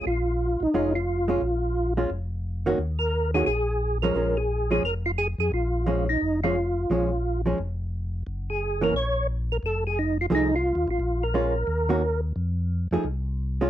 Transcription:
X:1
M:4/4
L:1/8
Q:"Swing" 1/4=175
K:Bbm
V:1 name="Tonewheel organ"
F3 E2 F3- | F3 z4 z | z B2 A A3 B- | B A2 A B F A A |
F3 E2 F3- | F3 z4 z | z A2 B d2 z B | =A ^G E F E F2 F- |
F B6 z | z8 |]
V:2 name="Hollow-body jazz guitar"
z4 [A,DF] z2 [A,DF] | z3 [A,DF] z3 [E,B,DG] | z3 [E,B,DG] z3 [F,A,D] | [F,A,D] z2 [F,A,D] z4 |
z2 [F,A,D] z2 [F,A,D] z2 | [F,A,D] z2 [F,A,D] z4 | z3 [_F,B,D] z4 | z4 [F,=A,E^G] z3 |
z2 [A,DF] z2 [E,B,DG] z2 | z3 [F,=A,E^G] z3 [^G,DF] |]
V:3 name="Tonewheel organ" clef=bass
B,,,3 B,,, F,,,4 | B,,,4 F,,,4 | E,,4 B,,,4 | B,,,4 F,,,3 F,, |
B,,,4 F,,,4 | B,,,4 F,,,4 | G,,,4 B,,,4 | F,,,4 C,,2- (3C,, E,, =A,,, |
B,,,4 E,,4 | F,,3 F,, C,,4 |]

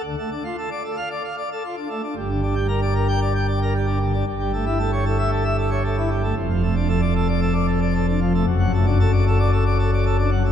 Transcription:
X:1
M:4/4
L:1/16
Q:1/4=114
K:Dm
V:1 name="Pipe organ"
D, A, D F A d A f d f d A F D A, D | G,, D, D G B d B g d g d B G D D, D | G,, G, A, E A ^c A e A e A c A E G, A, | F,, F, A, D A d A d A d A d A D F, A, |
[K:D] F,, F, A, D A d A d A d A d A D F, A, |]
V:2 name="Pipe organ" clef=bass
D,, z12 z3 | G,,,16 | G,,,16 | F,,,16 |
[K:D] F,,,16 |]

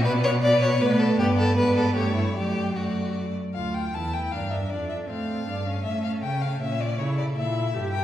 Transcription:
X:1
M:3/4
L:1/8
Q:1/4=157
K:D
V:1 name="Violin"
d2 d2 d2 | d2 d2 c2 | d2 d3 z | [K:Dm] f g a g f e |
d e f4 | e f g f e d | ^c d e3 g |]
V:2 name="Violin"
B c d c B A | G A B A G E | G2 F2 z2 | [K:Dm] A4 B2 |
A6 | A4 ^c2 | A4 A B |]
V:3 name="Viola"
B,2 B,2 B,2 | B,2 B,2 A,2 | A,2 A,3 z | [K:Dm] F2 E2 D2 |
D2 C2 D ^C- | ^C4 C2 | E2 E2 G2 |]
V:4 name="Cello" clef=bass
B,,4 A,,2 | G,,2 ^G,,2 =G,,2 | F,,4- F,, z | [K:Dm] D,,2 E,,2 G,,2 |
F,,2 A,,2 G,,2 | A,,2 ^C,2 B,,2 | ^C,2 B,,2 G,,2 |]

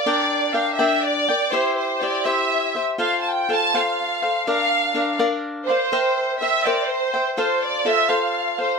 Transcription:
X:1
M:6/8
L:1/16
Q:3/8=82
K:F
V:1 name="Violin section"
d4 f2 e2 d4 | c2 c2 d2 e4- e/2 z3/2 | f3/2 a/2 g2 a2 f6 | f6 z4 c2- |
c4 e2 d2 c4 | c2 d2 e2 f4 c2 |]
V:2 name="Cavaquinho"
[DBdg]4 [DBdg]2 [DBdg]4 [Bdg]2 | [EGce]4 [EGce]2 [EGce]4 [Gce]2 | [FAcf]4 [FAcf]2 [FAcf]4 [Acf]2 | [DBdf]4 [DBdf]2 [DBdf]4 [Bdf]2 |
[Bceg]4 [Bceg]2 [Bceg]4 [ceg]2 | [FAcf]4 [FAcf]2 [FAcf]4 [Acf]2 |]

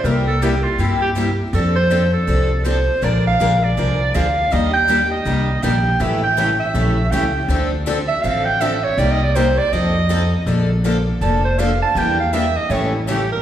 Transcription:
X:1
M:4/4
L:1/16
Q:"Swing" 1/4=161
K:Bblyd
V:1 name="Clarinet"
B2 A2 G2 F2 E2 G2 z4 | A2 c4 A6 c4 | d2 f4 d6 f4 | _e2 g4 e6 g4 |
e2 g4 e6 g4 | z6 e2 f2 g2 e2 ^c2 | (3d2 _e2 d2 c2 d2 e8 | z8 a2 c2 f2 a2 |
g2 f2 e2 _e2 ^c2 =E2 G2 B2 |]
V:2 name="Steel-string acoustic guitar"
[C,G,B,EG]2 z2 [C,G,B,EG] z3 [C,G,B,EG]2 z2 [C,G,B,EG] z3 | [F,CDA]2 z2 [F,CDA] z3 [F,CDA]2 z2 [F,CDA] z3 | [D,F,B,D_A]2 z2 [D,F,B,DA] z3 [D,F,B,DA]2 z2 [D,F,B,DA] z3 | [_E,G,B,DG]2 z2 [E,G,B,DG] z3 [E,G,B,DG]2 z2 [E,G,B,DG] z3 |
[E,G,^CEA]2 z2 [E,G,CEA] z3 [E,G,CEA]2 z2 [E,G,CEA] z3 | [D,F,CDA]2 z2 [D,F,CDA] z3 [D,F,CDA]2 z2 [D,F,CDA] z3 | [C,G,B,_EG]2 z2 [C,G,B,EG] z3 [F,CEA]2 z2 [F,CEA] z3 | [D,F,B,DA]2 z2 [D,F,B,DA] z3 [D,F,B,DA]2 z2 [D,F,B,DA] z3 |
[E,G,DEB]2 z2 [E,G,DEB] z3 [E,G,^CEA]2 z2 [E,G,CEA] z3 |]
V:3 name="Steel-string acoustic guitar"
[C,G,B,EG]2 z2 [C,G,B,EG] z3 [C,G,B,EG]2 z2 [C,G,B,EG] z3 | [F,CDA]2 z2 [F,CDA] z3 [F,CDA]2 z2 [F,CDA] z3 | [F,_A,DFB]2 z2 [F,A,DFB] z3 [F,A,DFB]2 z2 [F,A,DFB] z3 | [_E,G,B,DG]2 z2 [E,G,B,DG] z3 [E,G,B,DG]2 z2 [E,G,B,DG] z3 |
[^C,E,A,^CG]2 z2 [C,E,A,CG] z3 [C,E,A,CG]2 z2 [C,E,A,CG] z3 | [D,F,CDA]2 z2 [D,F,CDA] z3 [D,F,CDA]2 z2 [D,F,CDA] z3 | [C,G,B,_EG]2 z2 [C,G,B,EG] z3 [F,CEA]2 z2 [F,CEA] z3 | [D,F,B,DA]2 z2 [D,F,B,DA] z3 [D,F,B,DA]2 z2 [D,F,B,DA] z3 |
[E,B,DG]2 z2 [E,B,DG] z3 [^C,E,A,^CG]2 z2 [C,E,A,CG] z3 |]
V:4 name="Upright bass" clef=bass
C,,8 G,,8 | F,,8 C,,8 | B,,,4 B,,,4 C,,4 D,,4 | _E,,8 C,,4 B,,,4 |
A,,,8 B,,,4 ^C,,4 | D,,8 A,,,8 | C,,8 F,,8 | B,,,8 F,,,8 |
E,,8 A,,,8 |]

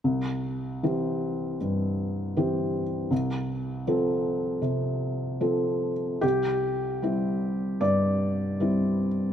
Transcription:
X:1
M:4/4
L:1/8
Q:1/4=77
K:C
V:1 name="Felt piano"
z8 | z8 | G4 d4 |]
V:2 name="Felt piano"
C,,2 [E,CG]2 G,,2 [E,CG]2 | C,,2 [F,CA]2 C,2 [F,CA]2 | C,,2 [G,CE]2 G,,2 [G,CE]2 |]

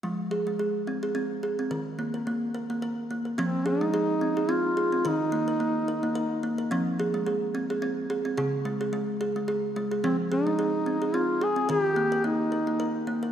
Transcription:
X:1
M:3/4
L:1/16
Q:"Swing 16ths" 1/4=108
K:Fm
V:1 name="Duduk"
z12 | z12 | C2 E6 F4 | E8- E2 z2 |
z12 | z12 | C2 E6 F2 A2 | G4 E6 z2 |]
V:2 name="Kalimba"
A,2 A A, A2 C A C2 A C | B2 B, B B,2 B B, B2 B, B | C2 A A, A2 C A C2 A C | B2 B, B B,2 B B, B2 B, B |
C2 A A, A2 C A C2 A C | A2 A, A A,2 A A, A2 A, A | C2 A A, A2 C A C2 A C | B2 B, B B,2 B B, B2 B, B |]
V:3 name="Kalimba" clef=bass
F,12 | E,12 | F,8 z4 | E,8 z4 |
F,8 z4 | D,8 z4 | F,8 z4 | E,8 z4 |]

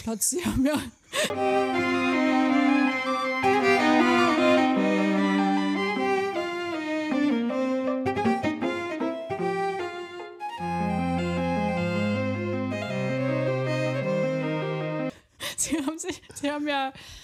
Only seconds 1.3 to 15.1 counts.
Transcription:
X:1
M:3/4
L:1/16
Q:1/4=157
K:Cm
V:1 name="Violin"
e2 g2 c'2 e'2 c'2 g2 | f2 a2 c'2 d'2 c'2 a2 | f2 g2 =b2 d'2 e2 g2 | =B2 d2 =b2 g2 b2 c'2 |
z4 e4 e4 | z4 d4 d4 | [K:Fm] d4 A4 B4 | z4 A4 A4 |
c12- | c12 | c12- | c12 |]
V:2 name="Violin"
g4 f4 e4 | d4 c4 z2 g a | g2 e2 f3 e f2 e2 | e4 d6 g a |
g4 f4 e4 | d2 B2 c4 z2 g a | [K:Fm] g2 e2 f3 e =e3 g | g4 f4 z2 a b |
a3 g3 f2 a3 g | f4 c4 z2 e f | e3 d3 c2 e3 d | c4 B4 z4 |]
V:3 name="Cello"
G4 F4 E4 | D4 C4 z2 G A | G2 E2 F3 E F2 E2 | E4 D6 G A |
G4 F4 E4 | D2 B,2 C4 z2 G A | [K:Fm] G2 E2 F3 E =E3 G | G4 F4 z4 |
F,,12 | A,,12 | C,12 | E,12 |]
V:4 name="Viola"
C12- | C12 | =B,8 C4 | G,8- G,2 z2 |
C4 z8 | C4 z8 | [K:Fm] B,4 C4 C4 | F,4 z8 |
F,2 A,2 C2 F2 C2 A,2 | F,2 A,2 C2 F2 C2 A,2 | G,2 C2 E2 G2 E2 C2 | G,2 C2 E2 G2 E2 C2 |]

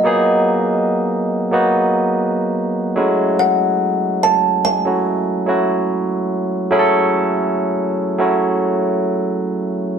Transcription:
X:1
M:4/4
L:1/16
Q:"Swing 16ths" 1/4=72
K:F#dor
V:1 name="Kalimba"
d8- d3 z4 z | f4 a2 g8- g2- | g12 z4 |]
V:2 name="Tine electric piano"
[F,^A,B,DG]6- [F,A,B,DG] [F,A,B,DF]6- [F,A,B,DF] [F,G,=A,CE]2- | [F,G,A,CE]6 z [F,A,CEF]3 [F,A,CEF]6 | [F,A,CEGA]6- [F,A,CEGA] [F,A,CEF]6- [F,A,CEF] z2 |]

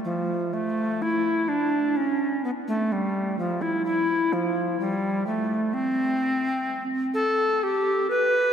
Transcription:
X:1
M:3/4
L:1/16
Q:1/4=63
K:F
V:1 name="Recorder"
F,2 A,2 E2 D2 _D2 =B, A, | G,2 F, E E2 F,2 G,2 A,2 | [K:Am] C6 A2 G2 B2 |]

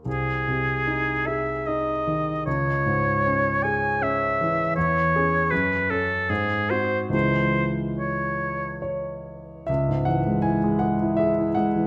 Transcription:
X:1
M:3/4
L:1/16
Q:1/4=76
K:C#m
V:1 name="Oboe"
G6 e2 d4 | c6 g2 e4 | c4 B2 A2 G2 ^B2 | ^B2 z2 c4 z4 |
z12 |]
V:2 name="Grand piano"
z12 | z12 | z12 | z8 c4 |
e2 f2 g2 f2 e2 f2 |]
V:3 name="Grand piano" clef=bass
^B,,,2 ^B,,2 D2 G2 D2 D,2 | C,,2 G,,2 C2 G2 C2 E,2 | E,,2 [CG]2 F,,2 [CA]2 G,,2 [^B,F]2 | [C,,E,G,E]12 |
C,, G,, E, G, E G, G E G E G, E, |]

